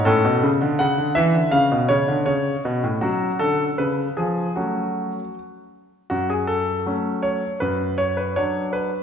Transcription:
<<
  \new Staff \with { instrumentName = "Grand piano" } { \time 2/4 \key fis \minor \tempo 4 = 80 << { a'4 fis''8 e''8 | eis''8 cis''8 cis''8 r8 | fis'8 a'8 b'8 gis'8 | fis'4 r4 |
fis'16 gis'16 a'4 cis''8 | b'8 cis''16 b'16 cis''8 b'8 | } \\ { cis'2 | cis'2 | cis'4 r4 | r2 |
r2 | r2 | } >> }
  \new Staff \with { instrumentName = "Grand piano" } { \clef bass \time 2/4 \key fis \minor a,16 b,16 cis16 d16 cis16 d16 e16 d16 | cis16 b,16 cis16 d16 cis8 b,16 a,16 | fis8 d8 cis8 eis8 | <fis a cis'>4 r4 |
fis,4 <fis a cis'>4 | fis,4 <fis d'>4 | }
>>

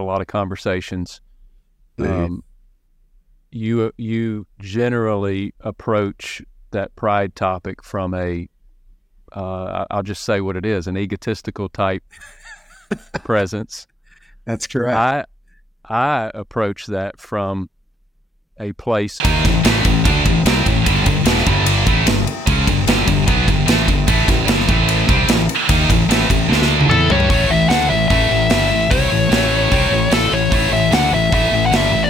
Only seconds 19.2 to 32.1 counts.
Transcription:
<<
  \new Staff \with { instrumentName = "Lead electric guitar" } { \time 4/4 \key g \lydian \tempo 4 = 149 r1 | r1 | r1 | r1 |
r2. a'8 cis''8~ | cis''8 e''8 fis''8 e''8 e''2 | cis''2. a'8 cis''8~ | cis''8 e''8 fis''8 e''8 e''8. fis''16 e''8. d''16 | }
  \new Staff \with { instrumentName = "Distorted electric guitar" } { \clef bass \time 4/4 \key g \lydian <dis bes dis'>8 <a, e>8 <a, e a>8 <a, e>8 <d a d'>8 <a, e>8 <c g c'>8 <a, e>8 | <g, d g>8 <g, d>8 <e, b, e>8 <g, d g>4 <a, e a>8 <g, d>8 r8 | <cis gis cis'>8 <g, d>8 <g, d g>8 <g, d>8 <b, fis b>8 <g, d>8 <a, e a>8 <g, d>8 | <a, e a>8 <a, e>8 <g, d g>8 <a, e a>4 <c g c'>8 <a, e>8 r8 |
<dis bes dis'>8 <a, e>8 <a, e a>8 <a, e>8 <d a d'>4 <e b e'>8 <g d' g'>8 | <a, e a>8 <a, e>8 <d a d'>8 <a, e>8 <a, e a>8 <a, e>8 <g, d g>8 <a, e>8 | <c g c'>8 <a, e>8 <a, e a>4 <c g c'>8 <a, e>8 <a, e a>8 <a, e>8 | <a, e a>8 <a, e>8 <d a d'>8 <a, e>8 <a, e a>8 <a, e>8 <g, d g>8 <a, e>8 | }
  \new Staff \with { instrumentName = "Distorted electric guitar" } { \clef bass \time 4/4 \key g \lydian <dis bes dis'>8 <a, e>8 <a, e a>8 <a, e>8 <d a d'>8 <a, e>8 <c g c'>8 <a, e>8 | <g, d g>8 <g, d>8 <e, b, e>8 <g, d g>4 <a, e a>8 <g, d>8 r8 | <cis gis cis'>8 <g, d>8 <g, d g>8 <g, d>8 <b, fis b>8 <g, d>8 <a, e a>8 <g, d>8 | <a, e a>8 <a, e>8 <g, d g>8 <a, e a>4 <c g c'>8 <a, e>8 r8 |
<dis bes dis'>8 <a, e>8 <a, e a>8 <a, e>8 <d a d'>4 <e b e'>8 <g d' g'>8 | <a, e a>8 <a, e>8 <d a d'>8 <a, e>8 <a, e a>8 <a, e>8 <g, d g>8 <a, e>8 | <c g c'>8 <a, e>8 <a, e a>4 <c g c'>8 <a, e>8 <a, e a>8 <a, e>8 | <a, e a>8 <a, e>8 <d a d'>8 <a, e>8 <a, e a>8 <a, e>8 <g, d g>8 <a, e>8 | }
  \new Staff \with { instrumentName = "Fingered electric bass" } { \clef bass \time 4/4 \key g \lydian dis,8 a,,8 a,,8 a,,8 d,8 a,,8 c,8 a,,8 | g,,8 g,,8 e,,8 g,,4 a,,8 g,,8 r8 | cis,8 g,,8 g,,8 g,,8 b,,8 g,,8 a,,8 g,,8 | a,,8 a,,8 g,,8 a,,4 c,8 a,,8 r8 |
dis,8 a,,8 a,,8 a,,8 d,4 e,8 g,8 | a,,8 a,,8 d,8 a,,8 a,,8 a,,8 g,,8 a,,8 | c,8 a,,8 a,,4 c,8 a,,8 a,,8 a,,8 | a,,8 a,,8 d,8 a,,8 a,,8 a,,8 g,,8 a,,8 | }
  \new DrumStaff \with { instrumentName = "Drums" } \drummode { \time 4/4 <bd cymr>8 <bd cymr sn>8 <cymr sn>16 sn16 <bd cymr>8 <bd cymr>8 <bd cymr>8 <cymr sn>8 <bd cymr>8 | <bd cymr>8 <bd cymr>8 <cymr sn>16 sn16 <bd cymr>8 cymr8 <bd cymr>8 <cymr sn>8 cymr8 | <bd cymr>8 <bd cymr>8 <cymr sn>8 <bd cymr>8 <bd cymr>8 <bd cymr>8 <cymr sn>8 <bd cymr>8 | <bd cymr>8 <bd cymr sn>8 <cymr sn>16 sn16 <bd cymr>8 cymr8 <bd cymr>8 <cymr sn>8 cymr8 |
<bd cymr>8 <bd cymr>8 <cymr sn>16 sn16 <bd cymr>8 sn16 sn8 tommh16 toml8 tomfh16 tomfh16 | <hho bd>4 <hho sn>4 <hho bd>4 <hho sn>4 | <hho bd>4 <hho sn>4 <hho bd>4 <hho sn>4 | <hho bd>4 <hho sn>4 <hho bd>4 <hho sn>4 | }
>>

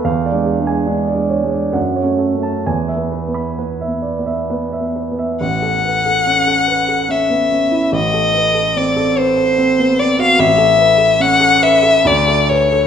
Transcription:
<<
  \new Staff \with { instrumentName = "Violin" } { \time 3/4 \key a \major \tempo 4 = 71 r2. | r2. | fis''2 e''4 | ees''4 d''8 c''4 d''16 f''16 |
e''4 fis''8 e''8 d''8 cis''8 | }
  \new Staff \with { instrumentName = "Grand piano" } { \time 3/4 \key a \major << { f''16 d''16 gis'16 gis''16 gis'16 d''16 cis''16 d''16 fis''16 cis''16 a'16 a''16 | gis''16 e''16 b'16 b''16 b'16 e''16 d''16 e''16 b'16 e''16 b'16 e''16 | r2. | r2. |
r2. | } \\ { \tuplet 3/2 { e,8 <gis d'>8 <gis d'>8 <gis d'>8 <gis d'>8 <gis d'>8 fis,8 <a cis'>8 <a cis'>8 } | \tuplet 3/2 { e,8 b8 b8 b8 b8 b8 b8 b8 b8 } | a,,16 a'16 b'16 a'16 cis'16 a'16 b'16 a'16 cis'16 b16 cis'16 e'16 | a,,16 a'16 b'16 a'16 c'16 a'16 b'16 a'16 c'16 b16 c'16 fis'16 |
a,,16 a'16 b'16 a'16 cis'16 a'16 b'16 a'16 d,16 a'16 b'16 a'16 | } >> }
>>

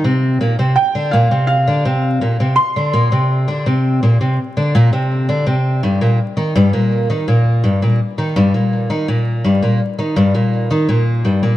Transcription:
<<
  \new Staff \with { instrumentName = "Felt piano" } { \time 4/4 \key bes \major \tempo 4 = 83 r4 g''8 f''8 f''4. c'''8~ | c'''2~ c'''8 r4. | r1 | r1 | }
  \new Staff \with { instrumentName = "Twelve-string acoustic guitar" } { \clef bass \time 4/4 \key bes \major c8 bes,16 c16 r16 d16 bes,16 c8 d16 c8 bes,16 c16 r16 d16 | bes,16 c8 d16 c8 bes,16 c16 r16 d16 bes,16 c8 d16 c8 | g,16 bes,16 r16 ees16 g,16 bes,8 ees16 bes,8 g,16 bes,16 r16 ees16 g,16 bes,16~ | bes,16 ees16 bes,8 g,16 bes,16 r16 ees16 g,16 bes,8 ees16 bes,8 g,16 bes,16 | }
>>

